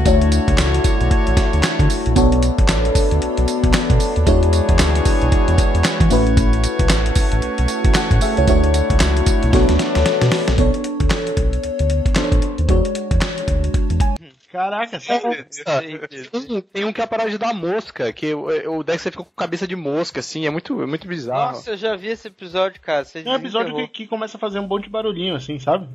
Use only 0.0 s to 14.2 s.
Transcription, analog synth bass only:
0, 0, Header, 1, 2, 480
1, 0, Start_track
1, 0, Tempo, 526316
1, 51, Time_signature, 4, 2, 24, 8
1, 12919, End_track
2, 0, Start_track
2, 0, Title_t, "Analog synth bass"
2, 0, Program_c, 0, 38
2, 52, Note_on_c, 0, 38, 120
2, 365, Note_off_c, 0, 38, 0
2, 439, Note_on_c, 0, 37, 93
2, 515, Note_off_c, 0, 37, 0
2, 536, Note_on_c, 0, 37, 97
2, 729, Note_off_c, 0, 37, 0
2, 921, Note_on_c, 0, 35, 104
2, 996, Note_off_c, 0, 35, 0
2, 1015, Note_on_c, 0, 33, 49
2, 1072, Note_off_c, 0, 33, 0
2, 1163, Note_on_c, 0, 33, 87
2, 1237, Note_off_c, 0, 33, 0
2, 1401, Note_on_c, 0, 38, 82
2, 1476, Note_off_c, 0, 38, 0
2, 1638, Note_on_c, 0, 50, 97
2, 1715, Note_off_c, 0, 50, 0
2, 1882, Note_on_c, 0, 34, 84
2, 1957, Note_off_c, 0, 34, 0
2, 1973, Note_on_c, 0, 35, 117
2, 2285, Note_off_c, 0, 35, 0
2, 2360, Note_on_c, 0, 33, 99
2, 2436, Note_off_c, 0, 33, 0
2, 2459, Note_on_c, 0, 33, 87
2, 2651, Note_off_c, 0, 33, 0
2, 2843, Note_on_c, 0, 38, 90
2, 2917, Note_off_c, 0, 38, 0
2, 2941, Note_on_c, 0, 35, 46
2, 2997, Note_off_c, 0, 35, 0
2, 3084, Note_on_c, 0, 35, 101
2, 3158, Note_off_c, 0, 35, 0
2, 3318, Note_on_c, 0, 35, 87
2, 3395, Note_off_c, 0, 35, 0
2, 3559, Note_on_c, 0, 47, 88
2, 3635, Note_off_c, 0, 47, 0
2, 3802, Note_on_c, 0, 39, 91
2, 3877, Note_off_c, 0, 39, 0
2, 3894, Note_on_c, 0, 40, 122
2, 4206, Note_off_c, 0, 40, 0
2, 4278, Note_on_c, 0, 40, 93
2, 4355, Note_off_c, 0, 40, 0
2, 4379, Note_on_c, 0, 38, 97
2, 4571, Note_off_c, 0, 38, 0
2, 4762, Note_on_c, 0, 35, 94
2, 4837, Note_off_c, 0, 35, 0
2, 4854, Note_on_c, 0, 40, 48
2, 4911, Note_off_c, 0, 40, 0
2, 5000, Note_on_c, 0, 40, 90
2, 5076, Note_off_c, 0, 40, 0
2, 5239, Note_on_c, 0, 40, 85
2, 5315, Note_off_c, 0, 40, 0
2, 5478, Note_on_c, 0, 52, 89
2, 5555, Note_off_c, 0, 52, 0
2, 5574, Note_on_c, 0, 33, 92
2, 6081, Note_off_c, 0, 33, 0
2, 6198, Note_on_c, 0, 35, 96
2, 6275, Note_off_c, 0, 35, 0
2, 6293, Note_on_c, 0, 33, 90
2, 6488, Note_off_c, 0, 33, 0
2, 6680, Note_on_c, 0, 33, 96
2, 6756, Note_off_c, 0, 33, 0
2, 6775, Note_on_c, 0, 35, 48
2, 6832, Note_off_c, 0, 35, 0
2, 6920, Note_on_c, 0, 35, 96
2, 6996, Note_off_c, 0, 35, 0
2, 7157, Note_on_c, 0, 33, 92
2, 7234, Note_off_c, 0, 33, 0
2, 7397, Note_on_c, 0, 45, 91
2, 7474, Note_off_c, 0, 45, 0
2, 7642, Note_on_c, 0, 37, 88
2, 7717, Note_off_c, 0, 37, 0
2, 7732, Note_on_c, 0, 38, 108
2, 8045, Note_off_c, 0, 38, 0
2, 8120, Note_on_c, 0, 37, 100
2, 8196, Note_off_c, 0, 37, 0
2, 8216, Note_on_c, 0, 37, 101
2, 8409, Note_off_c, 0, 37, 0
2, 8604, Note_on_c, 0, 35, 95
2, 8678, Note_off_c, 0, 35, 0
2, 8696, Note_on_c, 0, 35, 105
2, 8812, Note_off_c, 0, 35, 0
2, 8844, Note_on_c, 0, 38, 97
2, 8918, Note_off_c, 0, 38, 0
2, 9083, Note_on_c, 0, 38, 84
2, 9158, Note_off_c, 0, 38, 0
2, 9320, Note_on_c, 0, 47, 92
2, 9396, Note_off_c, 0, 47, 0
2, 9562, Note_on_c, 0, 34, 87
2, 9637, Note_off_c, 0, 34, 0
2, 9653, Note_on_c, 0, 35, 107
2, 9770, Note_off_c, 0, 35, 0
2, 10037, Note_on_c, 0, 38, 88
2, 10114, Note_off_c, 0, 38, 0
2, 10373, Note_on_c, 0, 35, 77
2, 10567, Note_off_c, 0, 35, 0
2, 10617, Note_on_c, 0, 38, 43
2, 10673, Note_off_c, 0, 38, 0
2, 10761, Note_on_c, 0, 38, 92
2, 10954, Note_off_c, 0, 38, 0
2, 11094, Note_on_c, 0, 33, 49
2, 11151, Note_off_c, 0, 33, 0
2, 11238, Note_on_c, 0, 33, 89
2, 11315, Note_off_c, 0, 33, 0
2, 11480, Note_on_c, 0, 39, 86
2, 11556, Note_off_c, 0, 39, 0
2, 11572, Note_on_c, 0, 40, 106
2, 11689, Note_off_c, 0, 40, 0
2, 11960, Note_on_c, 0, 40, 91
2, 12036, Note_off_c, 0, 40, 0
2, 12294, Note_on_c, 0, 38, 83
2, 12488, Note_off_c, 0, 38, 0
2, 12680, Note_on_c, 0, 40, 89
2, 12756, Note_off_c, 0, 40, 0
2, 12919, End_track
0, 0, End_of_file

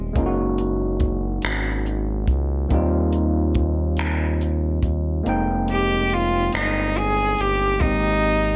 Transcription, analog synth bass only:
0, 0, Header, 1, 2, 480
1, 0, Start_track
1, 0, Key_signature, -4, "minor"
1, 0, Tempo, 851064
1, 86, Time_signature, 6, 3, 24, 8
1, 4824, End_track
2, 0, Start_track
2, 0, Title_t, "Analog synth bass"
2, 0, Program_c, 0, 38
2, 0, Note_on_c, 0, 27, 79
2, 64, Note_off_c, 0, 27, 0
2, 91, Note_on_c, 0, 30, 92
2, 786, Note_off_c, 0, 30, 0
2, 811, Note_on_c, 0, 32, 88
2, 1286, Note_on_c, 0, 37, 88
2, 1294, Note_off_c, 0, 32, 0
2, 1503, Note_off_c, 0, 37, 0
2, 1530, Note_on_c, 0, 39, 100
2, 2706, Note_off_c, 0, 39, 0
2, 2726, Note_on_c, 0, 39, 78
2, 2943, Note_off_c, 0, 39, 0
2, 2969, Note_on_c, 0, 29, 91
2, 3665, Note_off_c, 0, 29, 0
2, 3692, Note_on_c, 0, 31, 93
2, 4146, Note_off_c, 0, 31, 0
2, 4169, Note_on_c, 0, 31, 81
2, 4385, Note_off_c, 0, 31, 0
2, 4408, Note_on_c, 0, 32, 94
2, 4824, Note_off_c, 0, 32, 0
2, 4824, End_track
0, 0, End_of_file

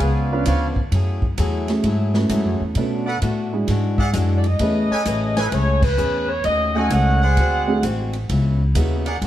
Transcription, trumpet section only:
0, 0, Header, 1, 2, 480
1, 0, Start_track
1, 0, Key_signature, 4, "minor"
1, 0, Tempo, 460476
1, 964, Time_signature, 4, 2, 24, 8
1, 9654, End_track
2, 0, Start_track
2, 0, Title_t, "Trumpet section"
2, 0, Program_c, 0, 61
2, 0, Note_on_c, 0, 71, 81
2, 0, Note_on_c, 0, 73, 75
2, 0, Note_on_c, 0, 74, 80
2, 0, Note_on_c, 0, 77, 82
2, 447, Note_off_c, 0, 71, 0
2, 448, Note_off_c, 0, 73, 0
2, 448, Note_off_c, 0, 74, 0
2, 448, Note_off_c, 0, 77, 0
2, 479, Note_on_c, 0, 71, 76
2, 479, Note_on_c, 0, 77, 73
2, 480, Note_on_c, 0, 74, 64
2, 482, Note_on_c, 0, 73, 72
2, 694, Note_off_c, 0, 71, 0
2, 694, Note_off_c, 0, 77, 0
2, 695, Note_off_c, 0, 74, 0
2, 696, Note_off_c, 0, 73, 0
2, 3191, Note_on_c, 0, 71, 72
2, 3191, Note_on_c, 0, 78, 85
2, 3193, Note_on_c, 0, 69, 77
2, 3195, Note_on_c, 0, 74, 68
2, 3304, Note_off_c, 0, 71, 0
2, 3304, Note_off_c, 0, 78, 0
2, 3306, Note_off_c, 0, 69, 0
2, 3306, Note_off_c, 0, 74, 0
2, 4151, Note_on_c, 0, 74, 68
2, 4152, Note_on_c, 0, 76, 74
2, 4153, Note_on_c, 0, 68, 84
2, 4153, Note_on_c, 0, 78, 88
2, 4264, Note_off_c, 0, 74, 0
2, 4265, Note_off_c, 0, 68, 0
2, 4265, Note_off_c, 0, 76, 0
2, 4265, Note_off_c, 0, 78, 0
2, 5113, Note_on_c, 0, 69, 81
2, 5113, Note_on_c, 0, 80, 89
2, 5114, Note_on_c, 0, 71, 85
2, 5115, Note_on_c, 0, 73, 73
2, 5226, Note_off_c, 0, 69, 0
2, 5226, Note_off_c, 0, 71, 0
2, 5226, Note_off_c, 0, 80, 0
2, 5227, Note_off_c, 0, 73, 0
2, 5590, Note_on_c, 0, 80, 84
2, 5591, Note_on_c, 0, 69, 73
2, 5591, Note_on_c, 0, 71, 69
2, 5594, Note_on_c, 0, 73, 63
2, 5703, Note_off_c, 0, 80, 0
2, 5704, Note_off_c, 0, 69, 0
2, 5704, Note_off_c, 0, 71, 0
2, 5706, Note_off_c, 0, 73, 0
2, 7025, Note_on_c, 0, 75, 70
2, 7026, Note_on_c, 0, 69, 78
2, 7028, Note_on_c, 0, 73, 66
2, 7029, Note_on_c, 0, 78, 83
2, 7481, Note_off_c, 0, 69, 0
2, 7481, Note_off_c, 0, 75, 0
2, 7482, Note_off_c, 0, 73, 0
2, 7483, Note_off_c, 0, 78, 0
2, 7515, Note_on_c, 0, 78, 92
2, 7518, Note_on_c, 0, 68, 91
2, 7518, Note_on_c, 0, 72, 83
2, 7520, Note_on_c, 0, 74, 76
2, 8129, Note_off_c, 0, 78, 0
2, 8130, Note_off_c, 0, 68, 0
2, 8130, Note_off_c, 0, 72, 0
2, 8131, Note_off_c, 0, 74, 0
2, 9438, Note_on_c, 0, 68, 68
2, 9439, Note_on_c, 0, 74, 68
2, 9439, Note_on_c, 0, 78, 83
2, 9443, Note_on_c, 0, 70, 62
2, 9550, Note_off_c, 0, 68, 0
2, 9551, Note_off_c, 0, 74, 0
2, 9551, Note_off_c, 0, 78, 0
2, 9553, Note_off_c, 0, 70, 0
2, 9654, End_track
0, 0, End_of_file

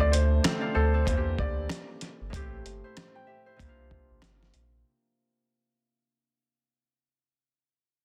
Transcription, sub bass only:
0, 0, Header, 1, 2, 480
1, 0, Start_track
1, 0, Tempo, 631579
1, 1770, Time_signature, 4, 2, 24, 8
1, 6113, End_track
2, 0, Start_track
2, 0, Title_t, "Sub bass"
2, 0, Program_c, 0, 38
2, 0, Note_on_c, 0, 38, 105
2, 302, Note_off_c, 0, 38, 0
2, 575, Note_on_c, 0, 38, 91
2, 793, Note_off_c, 0, 38, 0
2, 815, Note_on_c, 0, 40, 102
2, 1033, Note_off_c, 0, 40, 0
2, 1055, Note_on_c, 0, 38, 89
2, 1273, Note_off_c, 0, 38, 0
2, 1680, Note_on_c, 0, 31, 92
2, 1765, Note_off_c, 0, 31, 0
2, 1774, Note_on_c, 0, 33, 111
2, 1993, Note_off_c, 0, 33, 0
2, 2014, Note_on_c, 0, 31, 82
2, 2146, Note_off_c, 0, 31, 0
2, 2734, Note_on_c, 0, 36, 102
2, 3087, Note_off_c, 0, 36, 0
2, 3121, Note_on_c, 0, 33, 88
2, 3205, Note_off_c, 0, 33, 0
2, 3216, Note_on_c, 0, 31, 92
2, 3433, Note_off_c, 0, 31, 0
2, 3457, Note_on_c, 0, 34, 94
2, 3674, Note_off_c, 0, 34, 0
2, 6113, End_track
0, 0, End_of_file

